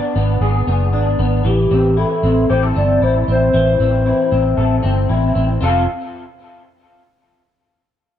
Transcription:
0, 0, Header, 1, 4, 480
1, 0, Start_track
1, 0, Key_signature, -1, "major"
1, 0, Tempo, 520382
1, 1342, Time_signature, 4, 2, 24, 8
1, 7551, End_track
2, 0, Start_track
2, 0, Title_t, "Soft synth lead"
2, 0, Program_c, 0, 80
2, 0, Note_on_c, 0, 74, 88
2, 110, Note_off_c, 0, 74, 0
2, 1351, Note_on_c, 0, 67, 86
2, 1824, Note_on_c, 0, 69, 95
2, 1838, Note_off_c, 0, 67, 0
2, 2302, Note_off_c, 0, 69, 0
2, 2310, Note_on_c, 0, 72, 94
2, 2416, Note_off_c, 0, 72, 0
2, 2555, Note_on_c, 0, 74, 102
2, 2771, Note_off_c, 0, 74, 0
2, 2802, Note_on_c, 0, 72, 97
2, 2905, Note_off_c, 0, 72, 0
2, 3055, Note_on_c, 0, 72, 105
2, 4681, Note_off_c, 0, 72, 0
2, 5191, Note_on_c, 0, 77, 82
2, 5410, Note_off_c, 0, 77, 0
2, 7551, End_track
3, 0, Start_track
3, 0, Title_t, "Clean electric guitar"
3, 0, Program_c, 1, 27
3, 0, Note_on_c, 1, 59, 55
3, 0, Note_on_c, 1, 62, 64
3, 0, Note_on_c, 1, 68, 63
3, 133, Note_off_c, 1, 59, 0
3, 145, Note_on_c, 1, 59, 59
3, 373, Note_off_c, 1, 68, 0
3, 384, Note_on_c, 1, 68, 60
3, 610, Note_off_c, 1, 59, 0
3, 622, Note_on_c, 1, 59, 60
3, 847, Note_off_c, 1, 62, 0
3, 858, Note_on_c, 1, 62, 60
3, 1086, Note_off_c, 1, 59, 0
3, 1097, Note_on_c, 1, 59, 52
3, 1336, Note_on_c, 1, 52, 82
3, 1387, Note_off_c, 1, 59, 0
3, 1388, Note_off_c, 1, 62, 0
3, 1390, Note_off_c, 1, 68, 0
3, 1577, Note_on_c, 1, 60, 60
3, 1816, Note_on_c, 1, 64, 65
3, 2056, Note_off_c, 1, 60, 0
3, 2059, Note_on_c, 1, 60, 63
3, 2303, Note_on_c, 1, 67, 65
3, 2421, Note_off_c, 1, 67, 0
3, 2421, Note_on_c, 1, 69, 53
3, 2540, Note_off_c, 1, 60, 0
3, 2544, Note_on_c, 1, 60, 57
3, 2776, Note_off_c, 1, 64, 0
3, 2787, Note_on_c, 1, 64, 53
3, 3020, Note_off_c, 1, 60, 0
3, 3024, Note_on_c, 1, 60, 54
3, 3253, Note_off_c, 1, 52, 0
3, 3264, Note_on_c, 1, 52, 73
3, 3503, Note_off_c, 1, 60, 0
3, 3507, Note_on_c, 1, 60, 55
3, 3733, Note_off_c, 1, 64, 0
3, 3744, Note_on_c, 1, 64, 57
3, 3979, Note_off_c, 1, 60, 0
3, 3983, Note_on_c, 1, 60, 56
3, 4207, Note_off_c, 1, 69, 0
3, 4218, Note_on_c, 1, 69, 57
3, 4450, Note_off_c, 1, 60, 0
3, 4454, Note_on_c, 1, 60, 61
3, 4686, Note_off_c, 1, 64, 0
3, 4698, Note_on_c, 1, 64, 56
3, 4932, Note_off_c, 1, 60, 0
3, 4936, Note_on_c, 1, 60, 52
3, 5168, Note_off_c, 1, 60, 0
3, 5172, Note_on_c, 1, 60, 74
3, 5183, Note_off_c, 1, 52, 0
3, 5183, Note_off_c, 1, 64, 0
3, 5186, Note_on_c, 1, 65, 71
3, 5193, Note_off_c, 1, 69, 0
3, 5197, Note_on_c, 1, 69, 82
3, 5369, Note_off_c, 1, 60, 0
3, 5376, Note_off_c, 1, 65, 0
3, 5381, Note_off_c, 1, 69, 0
3, 7551, End_track
4, 0, Start_track
4, 0, Title_t, "Fingered electric bass"
4, 0, Program_c, 2, 33
4, 145, Note_on_c, 2, 32, 90
4, 341, Note_off_c, 2, 32, 0
4, 376, Note_on_c, 2, 32, 95
4, 576, Note_off_c, 2, 32, 0
4, 621, Note_on_c, 2, 30, 87
4, 863, Note_off_c, 2, 30, 0
4, 863, Note_on_c, 2, 32, 97
4, 1059, Note_off_c, 2, 32, 0
4, 1101, Note_on_c, 2, 32, 90
4, 1298, Note_off_c, 2, 32, 0
4, 1334, Note_on_c, 2, 33, 101
4, 1534, Note_off_c, 2, 33, 0
4, 1580, Note_on_c, 2, 33, 91
4, 1876, Note_off_c, 2, 33, 0
4, 2061, Note_on_c, 2, 33, 95
4, 2258, Note_off_c, 2, 33, 0
4, 2308, Note_on_c, 2, 33, 75
4, 2502, Note_off_c, 2, 33, 0
4, 2548, Note_on_c, 2, 31, 81
4, 2742, Note_off_c, 2, 31, 0
4, 2783, Note_on_c, 2, 33, 90
4, 2979, Note_off_c, 2, 33, 0
4, 3027, Note_on_c, 2, 33, 92
4, 3221, Note_off_c, 2, 33, 0
4, 3267, Note_on_c, 2, 33, 101
4, 3461, Note_off_c, 2, 33, 0
4, 3504, Note_on_c, 2, 33, 84
4, 3798, Note_off_c, 2, 33, 0
4, 3985, Note_on_c, 2, 33, 87
4, 4180, Note_off_c, 2, 33, 0
4, 4222, Note_on_c, 2, 33, 87
4, 4419, Note_off_c, 2, 33, 0
4, 4465, Note_on_c, 2, 31, 84
4, 4660, Note_off_c, 2, 31, 0
4, 4702, Note_on_c, 2, 33, 92
4, 4899, Note_off_c, 2, 33, 0
4, 4942, Note_on_c, 2, 33, 91
4, 5139, Note_off_c, 2, 33, 0
4, 5180, Note_on_c, 2, 29, 89
4, 5404, Note_off_c, 2, 29, 0
4, 7551, End_track
0, 0, End_of_file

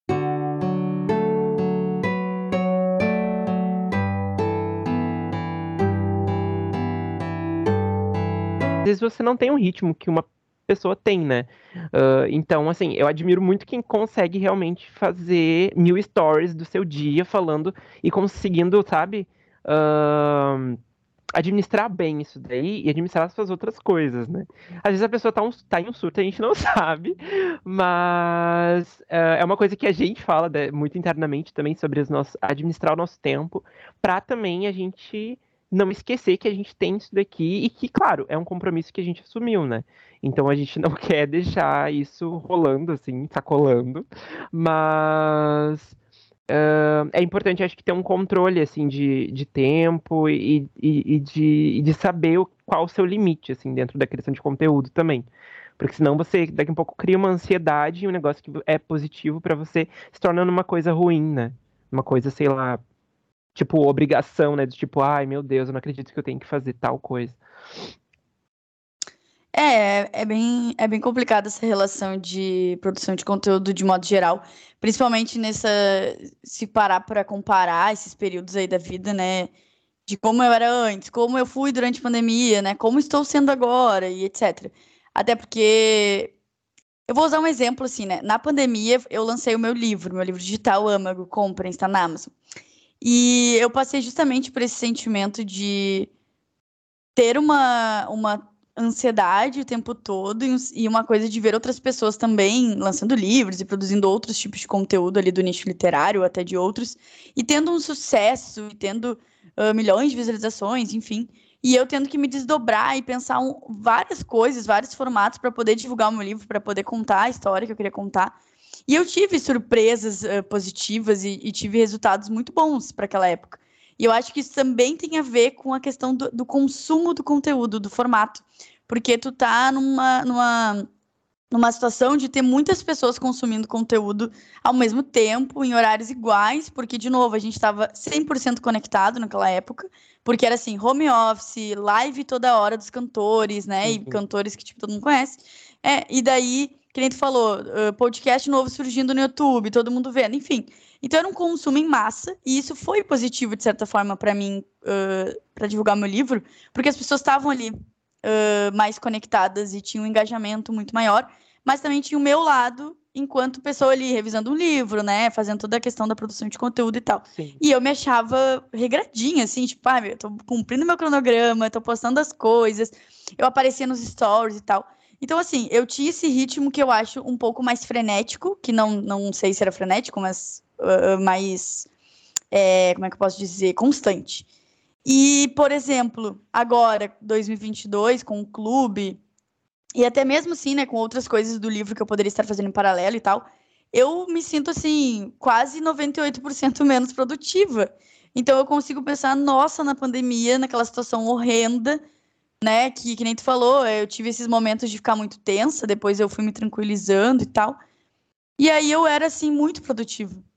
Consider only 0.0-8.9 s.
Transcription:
0, 0, Header, 1, 2, 480
1, 0, Start_track
1, 0, Key_signature, 2, "major"
1, 0, Tempo, 1008403
1, 47, Time_signature, 4, 2, 24, 8
1, 525, Tempo, 953895
1, 1485, Tempo, 923077
1, 2445, Tempo, 941915
1, 4482, End_track
2, 0, Start_track
2, 0, Title_t, "Nylon-string guitar"
2, 0, Program_c, 0, 24
2, 43, Note_on_c, 0, 66, 55
2, 49, Note_on_c, 0, 50, 43
2, 292, Note_on_c, 0, 54, 33
2, 504, Note_off_c, 0, 66, 0
2, 517, Note_off_c, 0, 54, 0
2, 519, Note_on_c, 0, 69, 52
2, 523, Note_on_c, 0, 54, 33
2, 526, Note_on_c, 0, 57, 35
2, 760, Note_off_c, 0, 54, 0
2, 766, Note_on_c, 0, 54, 37
2, 980, Note_off_c, 0, 69, 0
2, 983, Note_off_c, 0, 50, 0
2, 992, Note_off_c, 0, 54, 0
2, 994, Note_on_c, 0, 71, 56
2, 998, Note_on_c, 0, 54, 35
2, 1226, Note_off_c, 0, 57, 0
2, 1232, Note_off_c, 0, 71, 0
2, 1236, Note_off_c, 0, 54, 0
2, 1240, Note_on_c, 0, 73, 56
2, 1242, Note_on_c, 0, 54, 38
2, 1472, Note_off_c, 0, 73, 0
2, 1479, Note_off_c, 0, 54, 0
2, 1480, Note_on_c, 0, 74, 61
2, 1485, Note_on_c, 0, 54, 37
2, 1486, Note_on_c, 0, 57, 41
2, 1717, Note_off_c, 0, 54, 0
2, 1724, Note_on_c, 0, 54, 35
2, 1942, Note_off_c, 0, 74, 0
2, 1943, Note_off_c, 0, 54, 0
2, 1944, Note_off_c, 0, 57, 0
2, 1958, Note_on_c, 0, 71, 55
2, 1963, Note_on_c, 0, 43, 49
2, 2190, Note_off_c, 0, 71, 0
2, 2198, Note_on_c, 0, 52, 34
2, 2200, Note_on_c, 0, 69, 53
2, 2439, Note_off_c, 0, 52, 0
2, 2445, Note_on_c, 0, 52, 36
2, 2446, Note_on_c, 0, 59, 36
2, 2677, Note_off_c, 0, 52, 0
2, 2683, Note_on_c, 0, 52, 37
2, 2903, Note_off_c, 0, 69, 0
2, 2905, Note_off_c, 0, 43, 0
2, 2920, Note_on_c, 0, 67, 53
2, 2926, Note_on_c, 0, 43, 41
2, 3144, Note_off_c, 0, 59, 0
2, 3161, Note_off_c, 0, 52, 0
2, 3167, Note_on_c, 0, 52, 37
2, 3394, Note_off_c, 0, 52, 0
2, 3400, Note_on_c, 0, 52, 37
2, 3404, Note_on_c, 0, 59, 40
2, 3618, Note_off_c, 0, 67, 0
2, 3634, Note_off_c, 0, 52, 0
2, 3640, Note_on_c, 0, 52, 39
2, 3860, Note_off_c, 0, 52, 0
2, 3861, Note_off_c, 0, 43, 0
2, 3862, Note_off_c, 0, 59, 0
2, 3873, Note_on_c, 0, 69, 56
2, 3877, Note_on_c, 0, 43, 52
2, 4120, Note_on_c, 0, 52, 43
2, 4341, Note_off_c, 0, 69, 0
2, 4352, Note_off_c, 0, 52, 0
2, 4355, Note_on_c, 0, 71, 58
2, 4359, Note_on_c, 0, 52, 41
2, 4361, Note_on_c, 0, 61, 41
2, 4482, Note_off_c, 0, 43, 0
2, 4482, Note_off_c, 0, 52, 0
2, 4482, Note_off_c, 0, 61, 0
2, 4482, Note_off_c, 0, 71, 0
2, 4482, End_track
0, 0, End_of_file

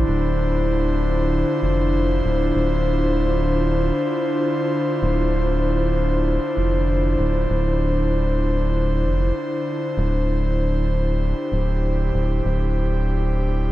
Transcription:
0, 0, Header, 1, 3, 480
1, 0, Start_track
1, 0, Key_signature, -1, "minor"
1, 0, Tempo, 618557
1, 59, Time_signature, 4, 2, 24, 8
1, 10644, End_track
2, 0, Start_track
2, 0, Title_t, "Analog synth pad"
2, 0, Program_c, 0, 89
2, 0, Note_on_c, 0, 50, 89
2, 0, Note_on_c, 0, 62, 81
2, 0, Note_on_c, 0, 64, 86
2, 0, Note_on_c, 0, 67, 78
2, 0, Note_on_c, 0, 72, 90
2, 152, Note_on_c, 0, 65, 77
2, 1104, Note_off_c, 0, 67, 0
2, 7739, Note_off_c, 0, 65, 0
2, 8373, Note_on_c, 0, 67, 87
2, 10644, Note_off_c, 0, 50, 0
2, 10644, Note_off_c, 0, 62, 0
2, 10644, Note_off_c, 0, 64, 0
2, 10644, Note_off_c, 0, 67, 0
2, 10644, Note_off_c, 0, 72, 0
2, 10644, End_track
3, 0, Start_track
3, 0, Title_t, "Analog synth bass"
3, 0, Program_c, 1, 38
3, 61, Note_on_c, 1, 26, 99
3, 1118, Note_off_c, 1, 26, 0
3, 1261, Note_on_c, 1, 29, 87
3, 1717, Note_off_c, 1, 29, 0
3, 1741, Note_on_c, 1, 26, 88
3, 1951, Note_off_c, 1, 26, 0
3, 1982, Note_on_c, 1, 26, 95
3, 3038, Note_off_c, 1, 26, 0
3, 3899, Note_on_c, 1, 26, 98
3, 4956, Note_off_c, 1, 26, 0
3, 5100, Note_on_c, 1, 29, 83
3, 5556, Note_off_c, 1, 29, 0
3, 5580, Note_on_c, 1, 26, 89
3, 5791, Note_off_c, 1, 26, 0
3, 5818, Note_on_c, 1, 26, 96
3, 7020, Note_on_c, 1, 29, 96
3, 7032, Note_off_c, 1, 26, 0
3, 7231, Note_off_c, 1, 29, 0
3, 7740, Note_on_c, 1, 26, 98
3, 8797, Note_off_c, 1, 26, 0
3, 8940, Note_on_c, 1, 26, 85
3, 9397, Note_off_c, 1, 26, 0
3, 9420, Note_on_c, 1, 26, 91
3, 9631, Note_off_c, 1, 26, 0
3, 9661, Note_on_c, 1, 26, 99
3, 10644, Note_off_c, 1, 26, 0
3, 10644, End_track
0, 0, End_of_file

